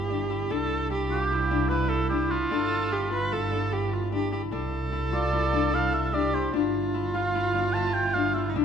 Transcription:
0.00 0.52 G1 medium
0.00 0.30 E4 medium
0.00 0.52 G4 medium
0.10 0.50 D4 medium
0.30 0.90 E4 medium
0.50 2.53 C2 medium
0.50 1.50 D4 medium
0.50 0.91 A4 medium
0.90 1.16 E4 medium
0.90 1.34 G4 medium
1.10 1.37 F4 medium
1.10 1.71 G4 medium
1.31 1.70 E4 medium
1.31 2.53 E4 medium
1.51 2.10 D4 medium
1.69 2.30 E4 medium
1.69 1.91 B4 medium
1.89 2.09 A4 medium
2.09 2.51 D4 medium
2.09 2.32 G4 medium
2.31 2.90 E4 medium
2.31 3.52 F4 medium
2.51 4.55 G1 medium
2.51 3.51 D4 medium
2.51 2.94 A4 loud
2.91 3.17 E4 medium
2.91 3.12 G4 medium
3.11 3.37 F4 medium
3.11 3.34 B4 medium
3.31 3.71 E4 medium
3.31 3.74 A4 medium
3.52 4.12 D4 medium
3.72 4.32 E4 medium
3.72 3.94 G4 medium
3.93 4.12 F4 medium
4.12 4.52 D4 medium
4.12 4.31 G4 medium
4.32 4.92 E4 medium
4.32 4.41 G4 medium
4.52 6.55 C2 medium
4.52 5.53 D4 medium
4.52 6.09 A4 medium
4.92 5.19 E4 medium
5.13 5.39 F4 medium
5.13 5.76 D5 medium
5.33 5.73 E4 medium
5.53 6.13 D4 medium
5.73 6.33 E4 medium
5.73 5.96 F5 medium
5.94 6.15 E5 medium
6.13 6.53 D4 medium
6.13 6.52 G4 medium
6.13 6.36 D5 medium
6.34 6.94 E4 medium
6.34 6.54 C5 medium
6.54 8.57 G1 medium
6.54 7.54 D4 medium
6.54 8.51 F4 medium
6.94 7.20 E4 medium
7.14 7.41 F4 medium
7.14 7.75 F5 medium
7.35 8.36 E4 medium
7.55 8.15 D4 medium
7.74 8.65 E5 medium
7.74 7.95 A5 medium
7.94 8.15 G5 medium
8.14 8.55 D4 medium
8.14 8.36 F5 medium
8.34 8.65 E4 medium
8.34 8.55 E5 medium
8.49 8.58 D#4 medium
8.56 8.65 C2 medium
8.56 8.65 D4 medium
8.56 8.65 E4 medium

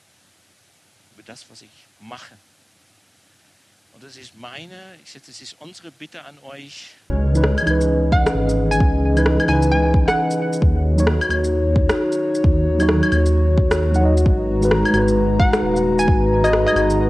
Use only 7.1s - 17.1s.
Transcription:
7.10 7.56 C#2 loud
7.10 10.59 C#4 medium
7.10 10.59 G#4 medium
7.10 10.59 B4 medium
7.10 10.59 D#5 medium
7.33 7.40 E3 medium
7.33 7.41 D#4 medium
7.33 7.42 B4 loud
7.33 shaker medium
7.44 cross-stick medium
7.58 claves medium
7.58 shaker soft
7.62 9.12 E3 medium
7.66 8.24 C#2 medium
7.66 9.14 D#4 medium
7.66 claves medium
7.66 shaker soft
7.71 9.16 B4 medium
7.81 shaker medium
8.12 8.37 F#5 medium
8.12 kick loud
8.26 cross-stick loud
8.26 shaker medium
8.35 8.79 G#1 loud
8.49 shaker soft
8.71 8.95 G#5 medium
8.71 shaker medium
8.80 9.38 C#2 medium
8.80 kick loud
9.15 9.44 E3 medium
9.15 9.46 D#4 medium
9.15 claves soft
9.15 shaker medium
9.19 9.47 B4 loud
9.26 cross-stick loud
9.40 claves medium
9.40 shaker soft
9.45 10.06 C#2 medium
9.45 10.59 E3 medium
9.45 9.70 G#5 medium
9.45 claves soft
9.45 shaker soft
9.49 10.61 D#4 medium
9.53 10.64 B4 loud
9.62 shaker medium
9.72 9.96 G#5 medium
9.94 kick loud
10.08 10.40 F#5 medium
10.08 cross-stick loud
10.08 shaker medium
10.31 shaker soft
10.53 shaker medium
10.62 11.20 D#2 loud
10.62 14.22 D#4 medium
10.62 17.09 F#4 medium
10.62 14.22 C#5 medium
10.62 kick loud
10.96 11.03 F#3 medium
10.96 11.04 D#4 medium
10.96 shaker medium
11.00 11.05 C#5 medium
11.07 cross-stick loud
11.21 claves medium
11.21 shaker soft
11.29 11.88 D#2 medium
11.29 claves soft
11.29 shaker soft
11.44 shaker medium
11.76 kick loud
11.90 cross-stick loud
11.90 shaker medium
12.12 shaker soft
12.35 shaker medium
12.44 13.02 D#2 medium
12.44 kick loud
12.79 13.09 F#3 medium
12.79 13.10 D#4 medium
12.79 13.11 C#5 medium
12.79 claves soft
12.79 shaker medium
12.89 cross-stick loud
13.03 claves medium
13.03 shaker soft
13.12 13.70 D#2 medium
13.12 claves soft
13.12 shaker soft
13.26 shaker soft
13.58 kick loud
13.71 14.25 D#2 medium
13.71 cross-stick loud
13.71 shaker medium
13.92 14.00 F#3 medium
13.92 14.01 D#4 medium
13.92 14.02 F#5 medium
13.92 shaker soft
14.01 14.11 F#3 medium
14.01 14.12 D#4 medium
14.05 14.13 D#5 medium
14.17 shaker medium
14.25 14.83 G#1 medium
14.25 17.09 G#3 medium
14.25 17.09 D#4 medium
14.25 17.09 B4 medium
14.25 17.09 A#5 medium
14.25 kick loud
14.61 14.67 G#3 medium
14.61 14.68 F#4 medium
14.61 14.69 B4 medium
14.61 shaker medium
14.71 cross-stick loud
14.85 claves medium
14.85 shaker soft
14.90 15.52 G#1 medium
14.90 16.39 G#3 medium
14.90 claves soft
14.90 shaker soft
14.94 16.41 F#4 medium
14.98 16.43 B4 medium
15.08 shaker medium
15.39 15.64 F#5 medium
15.39 kick loud
15.53 cross-stick loud
15.53 shaker medium
15.62 16.07 D#1 loud
15.76 shaker soft
15.99 16.23 G#5 medium
15.99 shaker medium
16.08 16.65 G#1 loud
16.08 kick loud
16.43 16.71 G#3 medium
16.43 16.74 F#4 medium
16.43 16.75 B4 loud
16.43 16.64 D#5 medium
16.43 claves soft
16.43 shaker medium
16.53 cross-stick loud
16.66 16.90 D#5 medium
16.66 claves medium
16.66 shaker soft
16.72 17.09 G#1 medium
16.72 17.09 G#3 medium
16.72 claves medium
16.72 shaker soft
16.77 17.09 F#4 medium
16.81 17.09 B4 loud
16.90 shaker soft

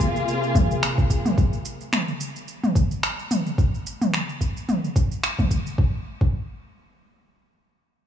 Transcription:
0.00 1.34 C3 medium
0.00 1.34 A#3 medium
0.00 1.36 F4 medium
0.00 1.34 G#4 medium
0.00 kick medium
0.00 shaker medium
0.16 shaker soft
0.28 shaker soft
0.43 shaker soft
0.55 kick loud
0.55 mid tom medium
0.55 shaker medium
0.71 shaker soft
0.83 finger snap medium
0.83 shaker soft
0.98 kick medium
0.98 shaker soft
1.10 kick soft
1.10 shaker medium
1.26 mid tom medium
1.26 shaker soft
1.38 kick loud
1.38 shaker soft
1.53 shaker soft
1.65 shaker medium
1.81 shaker soft
1.93 finger snap medium
1.93 mid tom medium
1.93 shaker soft
2.08 shaker soft
2.20 shaker medium
2.36 shaker soft
2.48 shaker soft
2.64 mid tom medium
2.64 shaker soft
2.75 kick loud
2.75 shaker medium
2.91 shaker soft
3.03 finger snap loud
3.03 shaker soft
3.19 shaker soft
3.31 mid tom medium
3.31 shaker medium
3.47 shaker soft
3.58 kick loud
3.58 shaker soft
3.74 shaker soft
3.87 shaker medium
4.02 mid tom medium
4.02 shaker soft
4.14 finger snap medium
4.14 shaker soft
4.29 shaker soft
4.41 kick medium
4.41 shaker medium
4.57 shaker soft
4.69 mid tom medium
4.69 shaker soft
4.84 shaker soft
4.96 kick medium
4.96 shaker medium
5.12 shaker soft
5.24 finger snap loud
5.24 shaker soft
5.39 kick medium
5.39 mid tom medium
5.39 shaker soft
5.51 kick medium
5.51 shaker medium
5.66 shaker soft
5.78 kick loud
6.21 kick medium

